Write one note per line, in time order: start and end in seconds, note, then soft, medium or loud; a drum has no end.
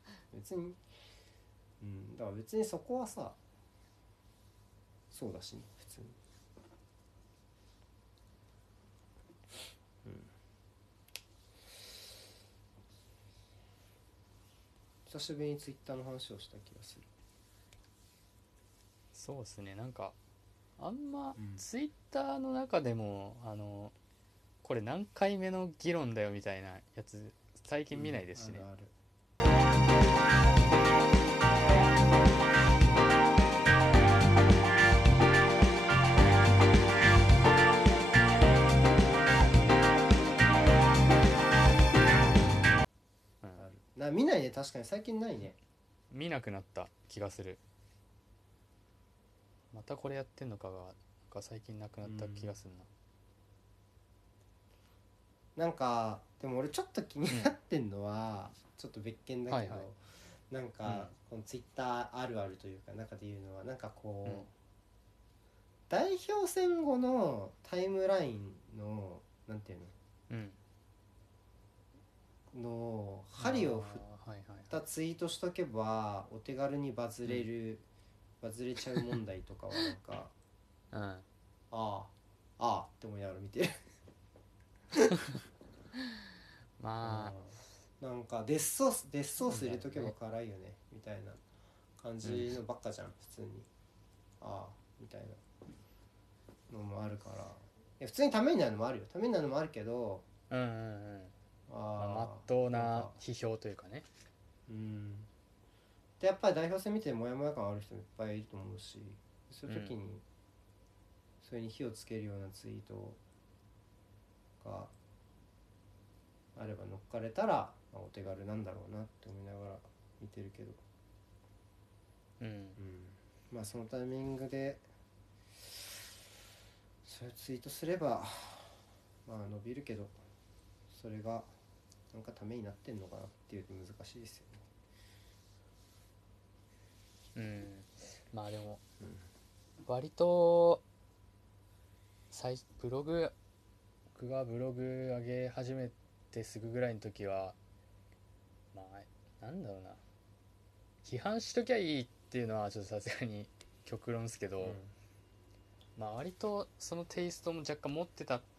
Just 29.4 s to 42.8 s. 29.40 29.70 A#3 medium
29.40 33.89 A#5 medium
29.45 29.66 C2 loud
29.45 29.76 D#3 medium
29.45 29.76 A#3 medium
29.45 29.76 C4 medium
29.45 29.71 D#4 medium
29.45 33.90 D#4 medium
29.45 29.71 G4 loud
29.45 29.77 G4 medium
29.45 33.90 C5 medium
29.45 42.85 G5 medium
29.45 kick loud
29.45 closed hi-hat medium
29.60 closed hi-hat soft
29.72 29.94 C2 medium
29.72 muted clean electric guitar stroke soft
29.72 closed hi-hat medium
29.88 30.49 D#3 medium
29.88 30.49 A#3 medium
29.88 30.00 A#3 medium
29.88 30.49 C4 medium
29.88 30.00 D#4 medium
29.88 30.00 G4 medium
29.88 30.50 G4 medium
29.88 closed hi-hat soft
30.01 kick loud
30.01 snare loud
30.16 30.27 A#3 medium
30.16 30.28 D#4 medium
30.16 30.29 G4 medium
30.16 closed hi-hat soft
30.28 30.50 C2 medium
30.28 30.48 A#3 medium
30.28 30.43 D#4 medium
30.28 30.43 G4 medium
30.28 open hi-hat medium
30.44 muted clean electric guitar stroke medium
30.44 kick medium
30.44 closed hi-hat soft
30.57 30.78 A#1 medium
30.57 muted clean electric guitar stroke soft
30.57 kick loud
30.57 closed hi-hat medium
30.71 31.43 D#3 medium
30.71 31.43 A#3 medium
30.71 30.84 A#3 soft
30.71 31.43 C4 medium
30.71 30.85 D#4 medium
30.71 30.85 G4 medium
30.71 31.43 G4 loud
30.71 closed hi-hat soft
30.85 31.04 A#3 medium
30.85 31.00 D#4 medium
30.85 30.99 G4 medium
30.85 closed hi-hat medium
31.00 muted clean electric guitar stroke soft
31.00 closed hi-hat soft
31.13 muted clean electric guitar stroke soft
31.13 kick loud
31.13 snare loud
31.27 muted clean electric guitar stroke soft
31.27 closed hi-hat soft
31.41 31.62 A#1 medium
31.41 31.56 A#3 medium
31.41 31.55 D#4 medium
31.41 31.55 G4 medium
31.41 closed hi-hat medium
31.56 31.68 A#3 soft
31.56 31.68 D#4 medium
31.56 31.69 G4 medium
31.56 closed hi-hat soft
31.68 31.90 C2 medium
31.68 32.00 D#3 medium
31.68 31.80 A3 medium
31.68 32.00 A#3 medium
31.68 32.00 C4 medium
31.68 31.80 D4 medium
31.68 31.81 F#4 medium
31.68 32.01 G4 medium
31.68 kick loud
31.68 closed hi-hat medium
31.80 31.95 A#3 medium
31.80 31.95 D#4 medium
31.80 31.96 G4 medium
31.80 closed hi-hat soft
31.96 32.18 C2 medium
31.96 muted clean electric guitar stroke soft
31.96 closed hi-hat medium
32.11 32.73 D#3 medium
32.11 32.73 A#3 medium
32.11 32.25 A#3 medium
32.11 32.73 C4 medium
32.11 32.25 D#4 medium
32.11 32.26 G4 medium
32.11 32.74 G4 medium
32.11 closed hi-hat soft
32.26 muted clean electric guitar stroke soft
32.26 kick loud
32.26 snare loud
32.40 32.52 A#3 soft
32.40 32.53 D#4 medium
32.40 32.53 G4 medium
32.40 closed hi-hat soft
32.53 32.75 C2 medium
32.53 32.73 A#3 medium
32.53 32.68 D#4 medium
32.53 32.67 G4 medium
32.53 open hi-hat medium
32.68 muted clean electric guitar stroke soft
32.68 kick medium
32.68 snare soft
32.68 closed hi-hat soft
32.81 33.02 A#1 medium
32.81 muted clean electric guitar stroke soft
32.81 kick loud
32.81 closed hi-hat medium
32.95 33.67 D#3 medium
32.95 33.67 A#3 medium
32.95 33.09 A#3 medium
32.95 33.67 C4 medium
32.95 33.09 D#4 medium
32.95 33.10 G4 medium
32.95 33.68 G4 loud
32.95 closed hi-hat soft
33.10 33.29 A#3 medium
33.10 33.25 D#4 medium
33.10 33.24 G4 medium
33.10 33.36 G5 medium
33.10 closed hi-hat medium
33.25 muted clean electric guitar stroke soft
33.25 closed hi-hat soft
33.38 33.64 D#5 medium
33.38 muted clean electric guitar stroke soft
33.38 kick loud
33.38 snare loud
33.52 muted clean electric guitar stroke soft
33.52 closed hi-hat soft
33.66 33.93 F1 medium
33.66 33.81 A#3 medium
33.66 33.80 D#4 medium
33.66 33.79 G4 medium
33.66 33.92 A#4 medium
33.66 closed hi-hat medium
33.80 33.92 A#3 medium
33.80 33.94 D#4 medium
33.80 33.93 G4 medium
33.80 closed hi-hat soft
33.93 34.14 G1 medium
33.93 34.24 F3 medium
33.93 34.19 A#3 medium
33.93 34.24 A#3 medium
33.93 34.25 D4 medium
33.93 34.20 F4 medium
33.93 38.39 F4 medium
33.93 34.20 G4 medium
33.93 34.25 G4 medium
33.93 38.39 D5 medium
33.93 40.63 F5 medium
33.93 kick loud
33.93 closed hi-hat medium
34.08 closed hi-hat soft
34.21 34.42 G1 loud
34.21 muted clean electric guitar stroke soft
34.21 closed hi-hat medium
34.36 34.98 F3 medium
34.36 34.98 A#3 medium
34.36 34.48 A#3 soft
34.36 34.98 D4 medium
34.36 34.48 F4 medium
34.36 34.49 G4 medium
34.36 34.98 G4 medium
34.36 closed hi-hat soft
34.49 muted clean electric guitar stroke soft
34.49 kick loud
34.49 snare loud
34.63 34.76 A#3 soft
34.63 34.76 F4 medium
34.63 34.77 G4 medium
34.63 closed hi-hat soft
34.77 34.98 G1 medium
34.77 34.96 A#3 medium
34.77 34.92 F4 medium
34.77 34.91 G4 medium
34.77 open hi-hat medium
34.92 muted clean electric guitar stroke soft
34.92 kick medium
34.92 closed hi-hat soft
35.05 35.26 F1 loud
35.05 muted clean electric guitar stroke soft
35.05 kick loud
35.05 closed hi-hat medium
35.20 35.91 F3 medium
35.20 35.32 A#3 medium
35.20 35.92 A#3 medium
35.20 35.92 D4 medium
35.20 35.32 F4 medium
35.20 35.33 G4 medium
35.20 35.92 G4 loud
35.20 closed hi-hat soft
35.33 35.52 A#3 medium
35.33 35.47 F4 medium
35.33 35.46 G4 medium
35.33 closed hi-hat medium
35.47 muted clean electric guitar stroke soft
35.47 closed hi-hat soft
35.61 muted clean electric guitar stroke soft
35.61 kick loud
35.61 snare loud
35.76 muted clean electric guitar stroke soft
35.76 closed hi-hat soft
35.89 36.11 F1 medium
35.89 36.04 A#3 medium
35.89 36.03 F4 medium
35.89 36.02 G4 medium
35.89 closed hi-hat medium
36.03 36.16 A#3 soft
36.03 36.16 F4 medium
36.03 36.17 G4 medium
36.03 closed hi-hat soft
36.17 36.39 G1 loud
36.17 36.48 F3 medium
36.17 36.43 A#3 medium
36.17 36.49 A#3 medium
36.17 36.49 D4 medium
36.17 36.44 F4 medium
36.17 36.44 G4 medium
36.17 36.49 G4 medium
36.17 kick loud
36.17 closed hi-hat medium
36.32 closed hi-hat soft
36.45 36.66 G1 loud
36.45 muted clean electric guitar stroke soft
36.45 closed hi-hat medium
36.60 37.21 F3 medium
36.60 37.22 A#3 medium
36.60 36.72 A#3 medium
36.60 37.22 D4 medium
36.60 36.73 F4 medium
36.60 36.73 G4 medium
36.60 37.22 G4 medium
36.60 closed hi-hat soft
36.73 muted clean electric guitar stroke soft
36.73 kick loud
36.73 snare loud
36.88 37.00 A#3 medium
36.88 37.01 F4 medium
36.88 37.01 G4 medium
36.88 closed hi-hat soft
37.01 37.22 G1 medium
37.01 37.21 A#3 medium
37.01 37.16 F4 medium
37.01 37.15 G4 medium
37.01 open hi-hat medium
37.16 muted clean electric guitar stroke soft
37.16 kick medium
37.16 snare soft
37.16 closed hi-hat soft
37.29 37.50 F1 medium
37.29 muted clean electric guitar stroke soft
37.29 kick loud
37.29 closed hi-hat medium
37.44 38.15 F3 medium
37.44 38.16 A#3 medium
37.44 37.56 A#3 medium
37.44 38.16 D4 medium
37.44 37.57 F4 medium
37.44 37.58 G4 medium
37.44 38.16 A4 loud
37.44 closed hi-hat soft
37.57 37.77 A#3 medium
37.57 37.72 F4 medium
37.57 37.71 G4 medium
37.57 closed hi-hat medium
37.72 muted clean electric guitar stroke soft
37.72 closed hi-hat soft
37.85 muted clean electric guitar stroke soft
37.85 kick loud
37.85 snare loud
38.00 muted clean electric guitar stroke soft
38.00 closed hi-hat soft
38.13 38.42 A#1 medium
38.13 38.29 A#3 medium
38.13 38.28 F4 medium
38.13 38.27 G4 medium
38.13 closed hi-hat medium
38.28 38.41 A#3 medium
38.28 38.42 F4 medium
38.28 38.42 G4 medium
38.28 closed hi-hat soft
38.41 38.63 C2 loud
38.41 38.72 D#3 medium
38.41 38.73 A#3 medium
38.41 38.68 A#3 medium
38.41 38.73 C4 medium
38.41 42.85 D#4 medium
38.41 38.68 D#4 medium
38.41 38.73 G4 medium
38.41 38.69 G4 medium
38.41 42.85 C5 medium
38.41 kick loud
38.41 closed hi-hat medium
38.56 closed hi-hat soft
38.69 38.91 C2 medium
38.69 muted clean electric guitar stroke soft
38.69 closed hi-hat medium
38.84 38.90 D3 medium
38.84 39.46 A#3 medium
38.84 38.97 A#3 soft
38.84 39.46 C4 medium
38.84 38.98 D#4 medium
38.84 38.98 G4 medium
38.84 39.46 G4 medium
38.84 closed hi-hat soft
38.90 39.49 D#3 medium
38.98 muted clean electric guitar stroke soft
38.98 kick loud
38.98 snare loud
39.13 39.25 A#3 soft
39.13 39.26 D#4 medium
39.13 39.26 G4 medium
39.13 closed hi-hat soft
39.26 39.47 C2 medium
39.26 39.45 A#3 medium
39.26 39.41 D#4 medium
39.26 39.41 G4 medium
39.26 open hi-hat medium
39.41 muted clean electric guitar stroke soft
39.41 kick medium
39.41 snare soft
39.41 closed hi-hat soft
39.54 39.75 A#1 loud
39.54 muted clean electric guitar stroke soft
39.54 kick loud
39.54 closed hi-hat medium
39.68 40.40 D#3 medium
39.68 40.40 A#3 medium
39.68 39.82 A#3 medium
39.68 40.40 C4 medium
39.68 39.82 D#4 medium
39.68 39.83 G4 medium
39.68 40.40 G4 loud
39.68 closed hi-hat soft
39.82 40.02 A#3 medium
39.82 39.98 D#4 medium
39.82 39.97 G4 medium
39.82 closed hi-hat medium
39.98 muted clean electric guitar stroke soft
39.98 closed hi-hat soft
40.11 muted clean electric guitar stroke soft
40.11 kick loud
40.11 snare loud
40.25 muted clean electric guitar stroke soft
40.25 closed hi-hat soft
40.38 40.60 A#1 medium
40.38 40.54 A#3 medium
40.38 40.53 D#4 medium
40.38 40.53 G4 medium
40.38 closed hi-hat medium
40.53 40.66 A#3 soft
40.53 40.66 D#4 medium
40.53 40.66 G4 medium
40.53 closed hi-hat soft
40.66 40.88 C2 loud
40.66 40.97 D#3 medium
40.66 40.97 A#3 medium
40.66 40.93 A#3 medium
40.66 40.98 C4 medium
40.66 40.93 D#4 medium
40.66 40.98 G4 medium
40.66 40.93 G4 medium
40.66 42.85 A5 medium
40.66 kick loud
40.66 closed hi-hat medium
40.81 closed hi-hat medium
40.94 41.16 C2 medium
40.94 muted clean electric guitar stroke soft
40.94 closed hi-hat medium
41.09 41.70 D#3 medium
41.09 41.71 A#3 medium
41.09 41.22 A#3 soft
41.09 41.71 C4 medium
41.09 41.23 D#4 medium
41.09 41.23 G4 medium
41.09 41.71 G4 medium
41.09 closed hi-hat soft
41.23 kick loud
41.23 snare loud
41.38 41.50 A#3 soft
41.38 41.51 D#4 medium
41.38 41.52 G4 medium
41.38 closed hi-hat soft
41.51 41.72 C2 medium
41.51 41.70 A#3 medium
41.51 41.66 D#4 medium
41.51 41.65 G4 medium
41.51 open hi-hat medium
41.66 muted clean electric guitar stroke soft
41.66 kick medium
41.66 snare soft
41.66 closed hi-hat soft
41.79 muted clean electric guitar stroke soft
41.79 kick loud
41.79 closed hi-hat medium
41.93 42.04 A#1 medium
41.93 42.65 D#3 medium
41.93 42.65 A#3 medium
41.93 42.06 A#3 medium
41.93 42.65 C4 medium
41.93 42.07 D#4 medium
41.93 42.08 G4 medium
41.93 42.65 G4 loud
41.93 closed hi-hat soft
42.07 42.19 C2 medium
42.07 42.28 A#3 medium
42.07 42.22 D#4 medium
42.07 42.22 G4 medium
42.07 closed hi-hat medium
42.23 42.33 A#1 medium
42.23 muted clean electric guitar stroke soft
42.23 closed hi-hat soft
42.35 42.46 G1 medium
42.35 muted clean electric guitar stroke soft
42.35 kick loud
42.35 snare loud
42.49 muted clean electric guitar stroke soft
42.49 closed hi-hat soft
42.63 42.75 A#1 medium
42.63 42.79 A#3 medium
42.63 42.78 D#4 medium
42.63 42.78 G4 medium
42.63 closed hi-hat medium
42.78 42.85 C2 medium
42.78 42.85 A#3 soft
42.78 42.85 D#4 medium
42.78 42.85 G4 medium
42.78 closed hi-hat soft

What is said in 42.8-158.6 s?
うん。ある。あるな見ないね確かに最近ないね。見なくなった気がする。またこれやってんのかがなんか最近なくなった気がするな、なんかでも俺ちょっと気になってんのは、ちょっと別件だけど、はいはい。なんか、うん。このツイッターあるあるというか中で言うのはなんかこう、うん代表戦後のタイムラインのなんていううん。のの針を振っあーはいはいたツイートしとけばお手軽にバズれる、バズれちゃう問題とかはなんかうん。ああああって思いながら見てる。まあ。なんかデスソースデスソース入れとけば辛いよねみたいな感じのばっかじゃん、普通に。ああみたいなのもあるから。いや普通にためになるのもあるよ。ためになるのもあるけどうんうんうん。あまあっとうな批評というかね。うん。でやっぱり代表戦見てモヤモヤ感ある人もいっぱいいると思うしそういう時に、それに火をつけるようなツイートがあれば乗っかれたら、まあ、お手軽なんだろうなって思いながら見てるけど、うん。うん、まあそのタイミングでそういうツイートすればまあ伸びるけどそれがなんかためになってんのかなっていうと難しいですよね。うん。まあでもうん。割と最ブログ僕がブログ上げ始めてすぐぐらいの時はまあなんだろうな。批判しときゃいいっていうのはちょっとさすがに極論ですけど、まあ割とそのテイストも若干持ってた